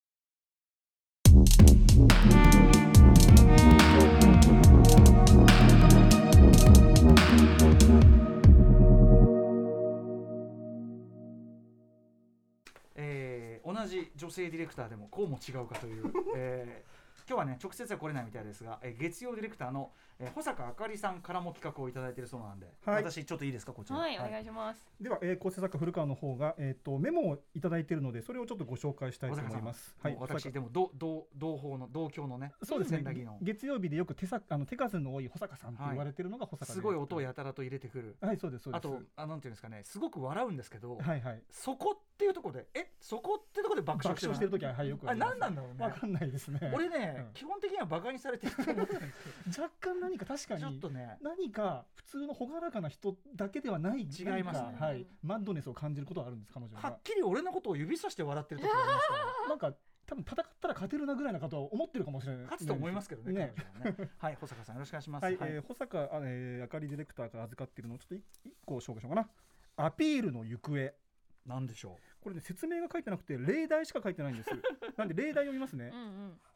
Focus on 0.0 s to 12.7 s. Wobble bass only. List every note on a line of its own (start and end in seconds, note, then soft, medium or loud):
1.25 1.87 D#1 loud
1.89 2.72 D#1 medium
2.94 3.57 D#1 loud
3.58 4.41 D#2 loud
4.43 4.62 F#1 medium
4.63 5.26 D#1 loud
5.27 6.10 D#1 medium
6.33 6.95 D#1 loud
6.96 8.00 D#2 loud
8.02 8.15 D#1 loud
8.44 9.24 D#1 loud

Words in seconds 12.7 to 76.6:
えー同じ女性ディレクターでもこうも違うかという、えー今日はね直接は来れないみたいですが、えー月曜ディレクターの、えー保坂あかりさんからも企画をいただいているそうなんで、はい。私ちょっといいですかこちら。はい、お願いします。では、えー、構成作家古川の方が、えー、とメモをいただいているのでそれをちょっとご紹介したいと思います。はい、私でも同同同胞の同郷のねそうですね。千駄木の。月曜日でよく手さあの手数の多い保坂さんって言われてるのが保坂すごい音をややたらと入れてくる。はいそうですそうであすとあなんていうんですかねすごく笑うんですけど、はいはい。そこっていうところでえそこってところで爆爆笑してる笑してる時ははいよくあれります。何なんだろうね。わかんないですね。俺ね、うん。基本的にはバカにされてると思ってるんです若干何か確かよちょっにとね。何か普通の朗らかな人だけではない違いますね。はい。マッドネスを感じることはあるんです彼女がはっきり俺のことを指さして笑ってる時がありますから。なんか多分戦ったら勝てるなぐらいなことは思ってるかもしれない。勝つと思いますけどねね。ね。はい保坂さんよろしくお願いします。はい、えー保坂あ、えーあかりディレクターから預かっているのをちょっとい一個紹介しようかな。アピールの行方。なんでしょこれね説明が書いてなくて例題しか書いてないんです。なんで例題読みますね、うんうん。